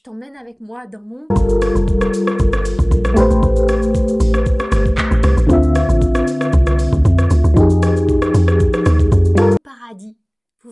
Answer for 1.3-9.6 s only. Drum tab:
HH |--o---o---o---o-|--o---o---o---o-|--o---o---o---o-|--o---o---o---o-|
SH |xxxxxxxxxxxxxxxx|xxxxxxxxxxxxxxxx|xxxxxxxxxxxxxxxx|xxxxxxxxxxxxxxxx|
CP |----------------|------------x---|----------------|----------------|
SD |--r--r-r-r---r--|--r----r-rr---r-|--r--r-r-r---r--|--r--r-r-rr---r-|
BD |o---o---o--oo---|o---o---o--oo---|o---o---o--oo---|o---o---o--oo---|